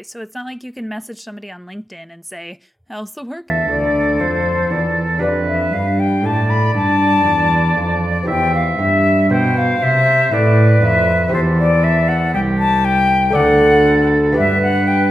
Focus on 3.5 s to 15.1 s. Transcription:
Already playing: lute E2 D4 F4 A4, cello E2, oboe A4, flute E5
3.68 cello D2, lute D2, flute D5
4.20 cello F2, lute F2, flute C5
4.70 cello E2, lute E2, flute D5
5.18 lute F2 D4 G4 B4, oboe B4
5.22 cello F2, flute D5
5.47 flute E5
5.73 cello G2, lute G2, flute F5
5.99 flute G5
6.24 lute A2, cello A2, oboe D5, flute A5
6.50 flute B5
6.74 lute G2, cello G2, flute A5
7.25 lute E2, cello E2
7.77 lute F2, cello F2
8.23 lute C4 G4 C5
8.27 lute E2, cello E2, oboe E5, flute G5
8.55 flute F5
8.79 lute G2, cello G2, flute E5
9.30 lute B2, cello B2, oboe C5, flute G5
9.58 flute F5
9.80 lute C3, cello C3, flute E5
10.31 lute A2, cello A2, oboe B4, flute D5
10.82 lute F2, cello F2, flute E5
11.28 lute C4 G4 C5
11.33 lute E2, cello E2, oboe A4, flute C5
11.59 flute D5
11.84 flute E5
12.08 flute F#5
12.34 cello C2, oboe G4, flute G5
12.59 flute A5
12.85 flute G5
13.30 lute A3 A4 D5
13.35 lute D2, cello D2, oboe A4, flute F#5
14.32 lute B3 G4 B4
14.37 lute G2, cello G2, oboe B4, flute E5
14.62 flute F#5
14.88 flute G5

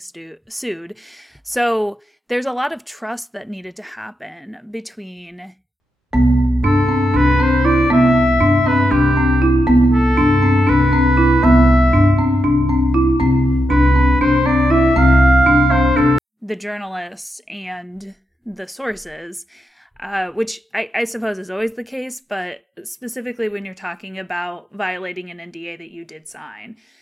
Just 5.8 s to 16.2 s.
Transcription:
6.13 upright bass C2, marimba B3
6.63 upright bass G2, marimba D4, oboe A4
6.89 marimba C4
7.14 upright bass C2, marimba D4, oboe B4
7.40 marimba C4, oboe C5
7.65 marimba E4, oboe D5
7.90 upright bass C2, marimba B3, oboe E5
8.40 upright bass G2, marimba D4
8.66 marimba C4, oboe B4
8.91 upright bass C2, marimba D4, oboe G4
9.17 marimba C4
9.42 marimba E4
9.67 upright bass C2, marimba B3
9.93 oboe A4
10.17 upright bass G2, marimba D4
10.42 marimba C4
10.67 upright bass C2, marimba D4, oboe B4
10.93 marimba C4
11.17 marimba E4
11.43 upright bass C2, marimba B3, oboe E5
11.93 upright bass G2, marimba D4
12.18 marimba C4
12.44 upright bass C2, marimba D4
12.69 marimba C4
12.94 marimba E4
13.20 upright bass C2, marimba C4
13.70 upright bass C2, marimba D4, oboe B4
13.96 marimba C4
14.21 upright bass C2, marimba D4, oboe C5
14.46 marimba C4, oboe D5
14.70 marimba E4, oboe E5
14.96 upright bass C2, marimba C4, oboe F5
15.46 upright bass C2, marimba D4
15.71 marimba C4, oboe C5
15.97 upright bass C2, marimba D4, oboe A4

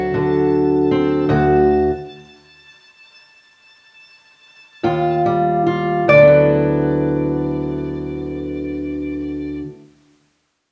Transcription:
Already playing: steel-string acoustic guitar D2 D3 F#3 C4 F#4, resonator guitar played with a steel bar A5
0.14 steel-string acoustic guitar D3
0.91 steel-string acoustic guitar C4
1.29 steel-string acoustic guitar D2 F#4
4.83 steel-string acoustic guitar D#2 F4
5.26 steel-string acoustic guitar G3
5.66 steel-string acoustic guitar F4
6.08 steel-string acoustic guitar D2, resonator guitar played with a steel bar D5
6.13 steel-string acoustic guitar D3
6.18 steel-string acoustic guitar F#3
6.22 steel-string acoustic guitar B3
6.27 steel-string acoustic guitar E4

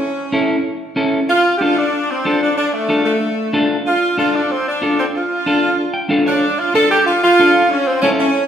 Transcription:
Already playing: saxophone section C#4
0.32 clean electric guitar C#4 E4 A4
0.96 clean electric guitar C#4 E4 A4
1.29 saxophone section F4
1.57 clean electric guitar D4 F4, saxophone section G4
1.62 saxophone section F4, clean electric guitar A4
1.78 saxophone section D4
2.10 saxophone section C4
2.25 clean electric guitar D4 F4 A4
2.43 saxophone section D4
2.57 saxophone section D4
2.73 saxophone section A3
2.89 clean electric guitar D4 F4 A4
3.04 saxophone section A3
3.53 clean electric guitar D4 F4 A4
3.86 saxophone section F4
4.18 clean electric guitar D4 F4 A4, saxophone section F4
4.35 saxophone section D4
4.51 saxophone section C4
4.68 saxophone section D4
4.82 clean electric guitar D4 F4 A4
4.99 saxophone section C4
5.17 saxophone section F4
5.46 clean electric guitar D4 F4 A4
5.94 clean electric guitar G5
6.09 clean electric guitar D4 F4 A4 F5
6.26 saxophone section D4, clean electric guitar C#5
6.59 saxophone section F4
6.74 clean electric guitar D4 F4 A4, saxophone section A4
6.91 saxophone section G4
7.06 saxophone section F4
7.24 saxophone section F4
7.39 clean electric guitar D4 F4 A4
7.71 saxophone section C#4
7.87 saxophone section C4
8.02 saxophone section C#4, clean electric guitar C#4 E4 A4
8.19 saxophone section C#4

